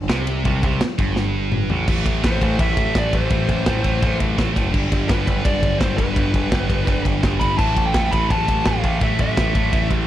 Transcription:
0.09 picked electric bass C2, distorted electric guitar C3, snare, ride
0.27 ride
0.45 picked electric bass C2, distorted electric guitar C3, kick, ride
0.63 picked electric bass C2, distorted electric guitar C3, kick, ride
0.81 muted distorted electric guitar stroke, muted picked electric bass stroke, snare, ride
0.99 picked electric bass G1, distorted electric guitar G2, kick, ride
1.16 snare
1.52 mid tom
1.70 picked electric bass A1, distorted electric guitar A2, floor tom
1.87 picked electric bass A1, distorted electric guitar A2 E3 A3, kick, crash
2.06 picked electric bass A1, kick, ride
2.23 picked electric bass A1, distorted electric guitar A2 E3 A3, lead electric guitar C5, kick, snare, ride
2.41 picked electric bass A1, distorted electric guitar A2 E3 A3, kick, ride
2.59 picked electric bass A1, distorted electric guitar A2 E3 A3, lead electric guitar E5, kick, ride
2.77 picked electric bass A1, kick, ride
2.94 picked electric bass A1, distorted electric guitar A2 E3 A3, kick, snare, ride
2.98 lead electric guitar D5
3.12 picked electric bass A1, distorted electric guitar A2 E3 A3, lead electric guitar C5, kick, ride
3.29 picked electric bass A1, distorted electric guitar A2 E3 A3, kick, ride
3.49 picked electric bass A1, kick, ride
3.65 picked electric bass A1, distorted electric guitar A2 E3 A3, kick, snare, ride
3.83 picked electric bass A1, distorted electric guitar A2 E3 A3, kick, ride
4.01 picked electric bass A1, distorted electric guitar A2 E3 A3, kick, ride
4.20 picked electric bass A1, kick, ride
4.37 picked electric bass A1, distorted electric guitar A2 E3 A3, kick, snare, ride
4.54 picked electric bass F#1, distorted electric guitar A2 E3 A3, kick, ride
4.71 picked electric bass G1, distorted electric guitar G2 D3 G3, kick, crash
4.92 picked electric bass G1, kick, ride
5.08 picked electric bass G1, distorted electric guitar G2 D3 G3, lead electric guitar B4, kick, snare, ride
5.25 picked electric bass G1, distorted electric guitar G2 D3 G3, kick, ride
5.43 picked electric bass G1, distorted electric guitar G2 D3 G3, lead electric guitar D5, kick, ride
5.62 picked electric bass G1, kick, ride
5.78 picked electric bass G1, distorted electric guitar G2 D3 G3, lead electric guitar C5, kick, snare, ride
5.97 picked electric bass G1, distorted electric guitar G2 D3 G3, lead electric guitar B4, kick, ride
6.14 picked electric bass G1, distorted electric guitar G2 D3 G3, kick, ride
6.34 picked electric bass G1, kick, ride
6.50 picked electric bass G1, distorted electric guitar G2 D3 G3, kick, snare, ride
6.68 picked electric bass G1, distorted electric guitar G2 D3 G3, kick, ride
6.85 picked electric bass G1, distorted electric guitar G2 D3 G3, kick, ride
7.05 picked electric bass G1, kick, ride
7.22 picked electric bass G1, distorted electric guitar G2 D3 G3, kick, snare, ride
7.39 picked electric bass G1, distorted electric guitar G2 D3 G3, lead electric guitar B5, kick, ride
7.57 picked electric bass A1, distorted electric guitar A2 E3 A3, lead electric guitar A5, kick, crash
7.77 picked electric bass A1, kick, ride
7.86 lead electric guitar G5
7.93 picked electric bass A1, distorted electric guitar A2 E3 A3, kick, snare, ride
8.11 picked electric bass A1, distorted electric guitar A2 E3 A3, lead electric guitar B5, kick, ride
8.29 picked electric bass A1, distorted electric guitar A2 E3 A3, lead electric guitar A5, kick, ride
8.48 picked electric bass A1, kick, ride
8.64 picked electric bass A1, distorted electric guitar A2 E3 A3, lead electric guitar F5, kick, snare, ride
8.83 picked electric bass A1, distorted electric guitar A2 E3 A3, kick, ride
9.01 picked electric bass A1, distorted electric guitar A2 E3 A3, lead electric guitar E5, kick, ride
9.19 picked electric bass A1, lead electric guitar E5, kick, ride
9.36 picked electric bass A1, distorted electric guitar A2 E3 A3, kick, snare, ride
9.53 picked electric bass A1, distorted electric guitar A2 E3 A3, kick, ride
9.71 picked electric bass A1, distorted electric guitar A2 E3 A3, kick, ride
9.91 picked electric bass A1, kick, ride

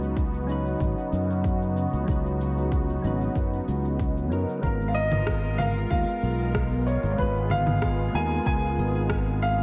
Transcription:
Already playing: fretless electric bass C#2, analog synth pad C#3 B3 D#4 F#4, synth keys F#3 C#4 D#4 B4
0.02 cabasa
0.17 kick, cabasa
0.34 cabasa
0.44 synth keys F#3 C#4
0.49 synth keys D#4 B4, cabasa
0.66 cabasa
0.80 fretless electric bass G#1, kick, cabasa
0.98 cabasa
1.12 fretless electric bass F#2, cabasa
1.30 cabasa
1.44 kick, cabasa
1.62 cabasa
1.77 cabasa
1.93 fretless electric bass C#2, cabasa
2.04 fretless electric bass C#2, synth keys F#3 C#4, kick
2.09 synth keys D#4 B4, cabasa
2.26 cabasa
2.41 cabasa
2.58 cabasa
2.72 kick, cabasa
2.90 cabasa
3.00 synth keys F#3 C#4
3.04 fretless electric bass G#1, synth keys D#4 B4, cabasa
3.21 cabasa
3.35 fretless electric bass F#2, kick, cabasa
3.53 cabasa
3.68 fretless electric bass C#2, cabasa
3.85 cabasa
3.99 kick, cabasa
4.17 cabasa
4.29 fretless electric bass F#2, synth keys F#3 C#4 D#4 A#4, cabasa
4.49 cabasa
4.59 fretless electric bass G#1, synth keys G#3 B3, analog synth pad G#3, grand piano A#4
4.63 analog synth pad B3 F4 A#4, synth keys F4 A#4, kick, cabasa
4.81 cabasa
4.88 grand piano F5
4.94 grand piano D#5, cabasa
5.12 low conga, cabasa
5.27 kick, cross-stick, cabasa
5.45 cabasa
5.55 synth keys G#3 B3, grand piano F5, low conga
5.60 synth keys F4 A#4, cabasa
5.77 cabasa
5.90 fretless electric bass D#2, grand piano F5, kick, cabasa
6.09 cabasa
6.23 fretless electric bass B1, cabasa
6.41 cabasa
6.55 kick, cross-stick, cabasa
6.73 cabasa
6.87 grand piano C#5, cabasa
7.03 fretless electric bass G#1, cabasa
7.12 synth keys G#3, grand piano C#5
7.17 fretless electric bass G#1, synth keys B3 F4, analog synth pad G#4, grand piano B4, kick, cabasa
7.22 synth keys B4
7.36 cabasa
7.50 grand piano F5, low conga, cabasa
7.67 low conga, cabasa
7.82 kick, cross-stick, cabasa
8.00 cabasa
8.10 fretless electric bass D#2, synth keys G#3 B3
8.15 synth keys F4 A#4, grand piano G#5, cabasa
8.32 cabasa
8.46 fretless electric bass C#2, grand piano G#5, kick, cabasa
8.64 cabasa
8.78 fretless electric bass G#1, cabasa
8.96 cabasa
9.10 kick, cross-stick, cabasa
9.27 cabasa
9.42 grand piano F5, cabasa
9.59 cabasa

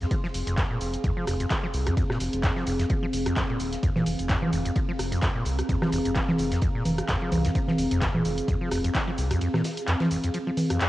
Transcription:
Already playing: ambient pad C4 G#4 F5 C6
0.00 acid bass F2, snare, closed hi-hat, cabasa
0.11 acid bass F3, kick, closed hi-hat, ride, cabasa
0.24 acid bass F3, snare
0.34 analog synth bass F1, open hi-hat, ride, cabasa
0.47 analog synth bass F1, acid bass F2, closed hi-hat, cabasa
0.57 acid bass F2, kick, snare, clap, closed hi-hat, ride, cabasa
0.70 acid bass A#2
0.81 analog synth bass F1, open hi-hat, ride, cabasa
0.94 closed hi-hat, ride, cabasa
1.04 acid bass F2, kick, closed hi-hat, ride, cabasa
1.17 acid bass F3
1.27 analog synth bass F1, acid bass F1, cross-stick, open hi-hat, ride, cabasa
1.40 acid bass F2, closed hi-hat, cabasa
1.50 acid bass F3, kick, snare, clap, closed hi-hat, ride, cabasa
1.63 acid bass F3
1.73 analog synth bass C2, open hi-hat, ride, cabasa
1.87 acid bass F2, cross-stick, closed hi-hat, cabasa
1.97 acid bass F2, kick, closed hi-hat, ride, cabasa
2.10 acid bass A#2, cross-stick, snare
2.20 analog synth bass F1, open hi-hat, ride, cabasa
2.33 analog synth bass F1, closed hi-hat, ride, cabasa
2.43 acid bass F2, kick, snare, clap, closed hi-hat, ride, cabasa
2.56 acid bass F3, snare
2.67 acid bass F1, analog synth bass F1, open hi-hat, ride, cabasa
2.79 acid bass F2, snare, closed hi-hat, cabasa
2.90 acid bass F3, kick, closed hi-hat, ride, cabasa
3.03 acid bass F3
3.13 analog synth bass F1, open hi-hat, ride, cabasa
3.26 acid bass F2, cross-stick, closed hi-hat, cabasa
3.31 ambient pad A#5
3.36 kick, snare, clap, closed hi-hat, ride, cabasa
3.49 acid bass A#2, ride
3.60 analog synth bass D#1, open hi-hat, ride, cabasa
3.73 snare, closed hi-hat, cabasa
3.83 acid bass F2, kick, closed hi-hat, ride, cabasa
3.96 acid bass A#2, snare, low conga
4.06 analog synth bass F1, open hi-hat, ride, cabasa
4.19 analog synth bass F1, closed hi-hat, cabasa
4.29 acid bass F2, kick, snare, clap, closed hi-hat, ride, cabasa
4.42 acid bass F3, low conga
4.53 acid bass F1, analog synth bass F1, open hi-hat, ride, cabasa
4.65 acid bass F2, closed hi-hat, ride, cabasa
4.76 acid bass F3, kick, closed hi-hat, ride, cabasa
4.89 acid bass F3
4.99 analog synth bass F1, cross-stick, open hi-hat, ride, cabasa
5.12 acid bass F2, closed hi-hat, cabasa
5.22 acid bass F2, kick, snare, clap, closed hi-hat, ride, cabasa
5.35 acid bass A#2
5.45 analog synth bass C2, open hi-hat, ride, cabasa
5.59 cross-stick, closed hi-hat, cabasa
5.69 acid bass F2, kick, closed hi-hat, ride, cabasa
5.82 acid bass F3, cross-stick, snare, low conga
5.92 analog synth bass F1, acid bass F1, open hi-hat, ride, cabasa
6.05 analog synth bass F1, acid bass F2, closed hi-hat, ride, cabasa
6.15 acid bass F3, kick, snare, clap, closed hi-hat, ride, cabasa
6.28 acid bass F3, snare, low conga
6.38 analog synth bass F1, open hi-hat, ride, cabasa
6.52 acid bass F2, snare, closed hi-hat, cabasa
6.62 acid bass F2, kick, closed hi-hat, ride, cabasa
6.75 acid bass A#2
6.85 analog synth bass F1, open hi-hat, low conga, cabasa
6.98 cross-stick, closed hi-hat, cabasa
7.09 acid bass F2, kick, snare, clap, closed hi-hat, ride, cabasa
7.21 acid bass F3, ride
7.32 acid bass F1, analog synth bass C2, open hi-hat, ride, low conga, cabasa
7.45 acid bass F2, snare, closed hi-hat, cabasa
7.55 acid bass F3, kick, closed hi-hat, ride, cabasa
7.68 acid bass F3, snare, low conga
7.78 analog synth bass F1, open hi-hat, ride, cabasa
7.91 analog synth bass F1, acid bass F2, closed hi-hat, cabasa
8.02 acid bass F2, kick, snare, clap, closed hi-hat, ride, cabasa
8.14 acid bass A#2, low conga
8.25 analog synth bass F1, open hi-hat, ride, cabasa
8.37 closed hi-hat, ride, cabasa
8.48 acid bass F2, kick, closed hi-hat, ride, cabasa
8.61 acid bass F3
8.71 acid bass F1, analog synth bass F1, cross-stick, open hi-hat, ride, cabasa
8.84 acid bass F2, closed hi-hat, cabasa
8.94 acid bass F3, kick, snare, clap, closed hi-hat, ride, cabasa
9.08 acid bass F3
9.18 analog synth bass C2, open hi-hat, ride, cabasa
9.31 acid bass F2, cross-stick, closed hi-hat, cabasa
9.41 acid bass F2, closed hi-hat, ride, cabasa
9.54 acid bass A#2, cross-stick, snare, low conga
9.64 snare, open hi-hat, ride, cabasa
9.77 closed hi-hat, ride, cabasa
9.88 acid bass F2, clap, closed hi-hat, ride, cabasa
10.00 acid bass F3, snare, ride, low conga
10.11 acid bass F1, open hi-hat, ride, cabasa
10.23 acid bass F2, closed hi-hat, ride, cabasa
10.34 acid bass F3, closed hi-hat, ride, cabasa
10.47 acid bass F3
10.57 open hi-hat, ride, low conga, cabasa
10.70 acid bass F2, cross-stick, closed hi-hat, cabasa
10.80 acid bass F2, clap, closed hi-hat, ride, cabasa

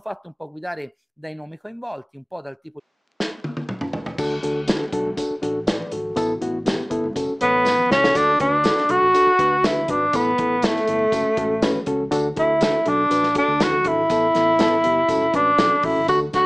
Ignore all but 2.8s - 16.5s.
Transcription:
3.20 snare
3.44 high tom
3.57 high tom
3.69 mid tom
3.81 mid tom
3.93 floor tom
4.06 floor tom
4.18 fingered electric bass D2, reed electric piano D3 D4 F#4 A4, kick, crash, tambourine, muted conga
4.43 fingered electric bass D2, reed electric piano D4 F#4 A4, closed hi-hat, muted conga
4.67 reed electric piano D4 F#4 A4, snare, closed hi-hat, tambourine, high conga
4.92 fingered electric bass B1, reed electric piano D4 F#4 A4, kick, closed hi-hat
5.05 low conga
5.17 reed electric piano D4 F#4 A4, kick, closed hi-hat, tambourine
5.30 muted fingered electric bass stroke
5.42 fingered electric bass A1, reed electric piano D4 F#4 A4, closed hi-hat
5.67 reed electric piano B4 D5, snare, closed hi-hat, tambourine, high conga
5.80 high conga
5.92 fingered electric bass G#1, reed electric piano F#4 A4, closed hi-hat
6.16 fingered electric bass A1, reed electric piano A2 B3 E4 A4, kick, closed hi-hat, tambourine, muted conga
6.41 fingered electric bass A1, reed electric piano B3 E4 F#4, closed hi-hat, muted conga
6.65 reed electric piano B3 E4 G4, snare, closed hi-hat, tambourine, high conga
6.90 fingered electric bass G1, reed electric piano B3 E4 A4, kick, closed hi-hat
7.04 low conga
7.15 fingered electric bass F#1, reed electric piano C#4 F#4 A4, kick, closed hi-hat, tambourine, low conga
7.29 muted fingered electric bass stroke
7.41 fingered electric bass A1, tenor saxophone B3, reed electric piano A4 C#5, closed hi-hat, low conga
7.65 reed electric piano B4, snare, tambourine, high conga
7.78 high conga
7.90 fingered electric bass C#2, tenor saxophone C#4, reed electric piano F#4 A4, snare
8.04 snare
8.14 fingered electric bass D2, reed electric piano D3 D4 F#4 A4, tenor saxophone D4, kick, closed hi-hat, tambourine, muted conga
8.39 fingered electric bass D2, reed electric piano D4 F#4 B4, tenor saxophone D4, kick, closed hi-hat, muted conga
8.64 reed electric piano D4 F#4 A4, snare, closed hi-hat, tambourine, high conga
8.78 snare
8.89 fingered electric bass B1, reed electric piano D4 F#4 A4, tenor saxophone F#4, closed hi-hat
9.02 fingered electric bass A1
9.14 reed electric piano D4 F#4 A4, closed hi-hat, tambourine, muted conga
9.27 muted fingered electric bass stroke
9.39 fingered electric bass D2, reed electric piano D4 F#4 B4, kick, closed hi-hat
9.63 reed electric piano D4 F#4 B4, tenor saxophone E4, snare, closed hi-hat, tambourine, high conga
9.76 high conga
9.88 fingered electric bass G#1, reed electric piano D4 F#4 B4, tenor saxophone D4, kick, closed hi-hat
10.13 fingered electric bass A1, reed electric piano A2 B3 E4 A4, tenor saxophone B3, kick, closed hi-hat, tambourine, muted conga
10.38 fingered electric bass A1, reed electric piano B3 E4 A4, kick, closed hi-hat, muted conga
10.62 tenor saxophone A3, reed electric piano B3 E4 A4, snare, closed hi-hat, tambourine, high conga
10.76 snare
10.88 fingered electric bass G1, reed electric piano B3 E4 A4, closed hi-hat
11.12 fingered electric bass F#1, reed electric piano C#4 F#4 A4, kick, closed hi-hat, tambourine, low conga
11.37 fingered electric bass A1, reed electric piano C#4 F#4 A4, kick, closed hi-hat, low conga
11.62 reed electric piano C#4 F#4 B4, snare, closed hi-hat, tambourine, high conga
11.75 high conga
11.86 fingered electric bass C#2, reed electric piano C#4 F#4 A4, kick, closed hi-hat
12.11 fingered electric bass D2, reed electric piano D3 D4 F#4 A4, kick, closed hi-hat, tambourine, muted conga
12.36 fingered electric bass D2, reed electric piano D4 F#4 A4, tenor saxophone E4, kick, closed hi-hat, muted conga
12.61 reed electric piano D4 F#4 A4, snare, closed hi-hat, tambourine, high conga
12.85 fingered electric bass B1, reed electric piano D4 F#4 A4, tenor saxophone D4, closed hi-hat
13.10 fingered electric bass A1, reed electric piano D4 F#4 B4, closed hi-hat, tambourine
13.23 snare
13.35 reed electric piano D4 F#4 A4, tenor saxophone D4, kick, closed hi-hat
13.48 fingered electric bass D2
13.60 reed electric piano D4 F#4 A4, tenor saxophone F#4, snare, closed hi-hat, tambourine, high conga
13.73 high conga
13.85 fingered electric bass G#1, reed electric piano D4 F#4 A4, tenor saxophone E4, kick, closed hi-hat
14.10 fingered electric bass A1, reed electric piano A2 B3 E4 A4, kick, closed hi-hat, tambourine, muted conga
14.35 fingered electric bass A1, reed electric piano B3 E4 A4, snare, closed hi-hat, muted conga
14.59 reed electric piano B3 E4 A4, snare, closed hi-hat, tambourine, high conga
14.84 fingered electric bass G1, reed electric piano B3 E4 G4, closed hi-hat
15.08 fingered electric bass F#1, reed electric piano C#4 F#4 A4, kick, closed hi-hat, tambourine, muted conga, low conga
15.33 fingered electric bass A1, reed electric piano C#4 F#4 B4, tenor saxophone D4, kick, closed hi-hat, low conga
15.58 fingered electric bass B1, reed electric piano C#4 F#4 A4, snare, closed hi-hat, tambourine, high conga
15.72 high conga
15.83 fingered electric bass A1, reed electric piano C#4 F#4 A4, tenor saxophone E4, kick, open hi-hat
15.97 fingered electric bass G1
16.08 fingered electric bass D2, reed electric piano D3 D4 F#4 A4, tenor saxophone F#4, kick, closed hi-hat, tambourine, muted conga
16.33 fingered electric bass D2, reed electric piano D4 F#4 A4, tenor saxophone F#4, kick, snare, closed hi-hat, muted conga

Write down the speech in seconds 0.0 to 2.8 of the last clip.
fatto un po' guidare dai nomi coinvolti, un po' dal tipo